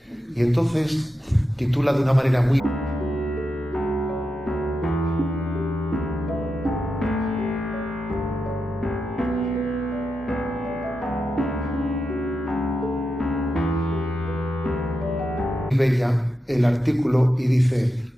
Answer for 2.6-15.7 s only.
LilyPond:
<<
  \new Staff \with { instrumentName = "Felt piano" } { \time 6/8 \key d \major \tempo 4. = 55 << { r2. | r2 e''8 g''8 | r2. | r2 r16 e''16 fis''8 |
r2. | r2 r16 fis''16 g''8 | } \\ { d'8 fis'8 a'8 fis'8 cis''8 fis'8 | e8 d'8 g'8 d'8 b'8 d'8 | a8 g'8 cis''8 g'8 cis''8 g'8 | b8 b'8 d''8 b'8 d''8 b'8 |
d'8 cis'8 fis'8 cis'8 a'8 cis'8 | e8 g'8 b'8 g'8 d''8 g'8 | } >> }
  \new Staff \with { instrumentName = "Grand piano" } { \clef bass \time 6/8 \key d \major d,4. cis,4 d,8 | e,4. d,4 g,,8 | a,,4. g,,4 a,,8 | b,,4. a,,4 cis,8 |
d,4. cis,4 d,8 | e,4. d,4 g,,8 | }
>>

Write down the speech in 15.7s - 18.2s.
bella el artículo y dice,